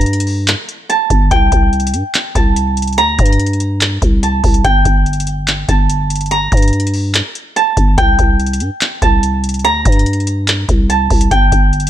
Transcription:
Already playing: 808-style bass G2, harp A#5
0.01 closed hi-hat
0.06 closed hi-hat
0.13 closed hi-hat
0.20 closed hi-hat
0.27 open hi-hat
0.48 clap, closed hi-hat
0.69 closed hi-hat
0.89 harp A5, closed hi-hat
1.10 808-style bass G1, kick, closed hi-hat
1.31 808-style bass C2, harp G5, kick, closed hi-hat
1.52 808-style bass C2, kick, closed hi-hat
1.73 closed hi-hat
1.80 closed hi-hat
1.87 closed hi-hat
1.94 808-style bass G2, closed hi-hat
2.14 clap, closed hi-hat
2.35 808-style bass C2, harp A5, kick, closed hi-hat
2.56 closed hi-hat
2.77 closed hi-hat
2.82 closed hi-hat
2.87 closed hi-hat
2.93 closed hi-hat
2.98 808-style bass D2, harp A#5, closed hi-hat
3.19 808-style bass G2, kick, closed hi-hat
3.26 closed hi-hat
3.33 closed hi-hat
3.40 closed hi-hat
3.46 closed hi-hat
3.53 closed hi-hat
3.60 closed hi-hat
3.81 clap, closed hi-hat
4.02 808-style bass C2, kick, closed hi-hat
4.23 harp A5, closed hi-hat
4.44 808-style bass C2, kick, closed hi-hat, open hi-hat
4.54 closed hi-hat
4.64 808-style bass G1, harp G5, kick, closed hi-hat
4.85 808-style bass G1, kick, closed hi-hat
5.06 closed hi-hat
5.13 closed hi-hat
5.20 closed hi-hat
5.27 closed hi-hat
5.48 clap, closed hi-hat
5.69 808-style bass G1, harp A5, kick, closed hi-hat
5.90 closed hi-hat
6.10 closed hi-hat
6.16 closed hi-hat
6.21 closed hi-hat
6.26 closed hi-hat
6.31 harp A#5, closed hi-hat
6.52 808-style bass G2, kick, closed hi-hat
6.57 closed hi-hat
6.62 closed hi-hat
6.68 closed hi-hat
6.73 closed hi-hat
6.80 closed hi-hat
6.87 closed hi-hat
6.94 open hi-hat
7.14 clap, closed hi-hat
7.35 closed hi-hat
7.56 harp A5, closed hi-hat
7.77 808-style bass G1, kick, closed hi-hat
7.98 808-style bass C2, harp G5, kick, closed hi-hat
8.19 808-style bass C2, kick, closed hi-hat
8.40 closed hi-hat
8.46 closed hi-hat
8.53 closed hi-hat
8.60 808-style bass G2, closed hi-hat
8.81 clap, closed hi-hat
9.02 808-style bass C2, harp A5, kick, closed hi-hat
9.23 closed hi-hat
9.44 closed hi-hat
9.49 closed hi-hat
9.54 closed hi-hat
9.59 closed hi-hat
9.64 808-style bass D2, harp A#5, closed hi-hat
9.85 808-style bass G2, kick, closed hi-hat
9.92 closed hi-hat
9.99 closed hi-hat
10.06 closed hi-hat
10.13 closed hi-hat
10.20 closed hi-hat
10.27 closed hi-hat
10.48 clap, closed hi-hat
10.69 808-style bass C2, kick, closed hi-hat
10.90 harp A5, closed hi-hat
11.10 808-style bass C2, kick, closed hi-hat, open hi-hat
11.21 closed hi-hat
11.31 808-style bass G1, harp G5, kick, closed hi-hat
11.52 808-style bass G1, kick, closed hi-hat
11.73 closed hi-hat
11.80 closed hi-hat

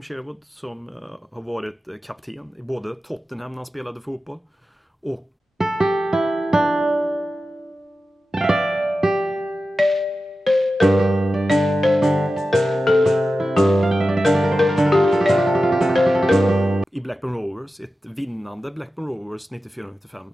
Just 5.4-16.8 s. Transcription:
5.60 kora A4
5.80 kora G4
6.13 kora E4
6.53 kora D4
8.34 kora G5 A5
8.41 kora E5 F5
8.49 kora D5
9.03 kora G4
9.79 balafon D5
10.47 balafon C5
10.80 kora G2 G4, balafon A#4, shaker
10.99 kora G4
11.34 kora D5
11.49 kora D3, balafon D5, shaker
11.83 balafon C5, kora E5
12.02 kora D3 G4, shaker
12.36 kora A5, shaker
12.53 kora C3, balafon A#4, shaker
12.87 kora C4, balafon A4
13.06 kora C3, shaker
13.40 kora E4
13.57 kora G2, balafon G4, shaker
13.83 kora F5
13.91 kora G5
14.00 kora E5
14.09 kora D5
14.17 kora E5
14.25 kora D3 F5, balafon A#4, shaker
14.35 kora D5
14.43 kora A#4
14.52 kora C5
14.59 balafon A#4, kora D5
14.69 kora A#4
14.77 kora D3 A4, shaker
14.86 kora A#4
14.92 kora F4, balafon G4
15.04 kora G4
15.12 kora A4, shaker
15.21 kora G4
15.26 kora C3 F4, balafon D5, shaker
15.38 kora G4
15.47 kora A4
15.55 kora G4
15.63 kora F4
15.72 kora G4
15.80 kora C3 A4, shaker
15.89 kora G4
15.95 kora F4, balafon C5
16.06 kora G4
16.15 kora A4
16.22 kora G4
16.29 kora G2 G4, balafon A#4, shaker
16.48 kora G4

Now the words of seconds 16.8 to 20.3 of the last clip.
i Blackburn Rovers, ett vinnande Blackburn Rovers 94-95,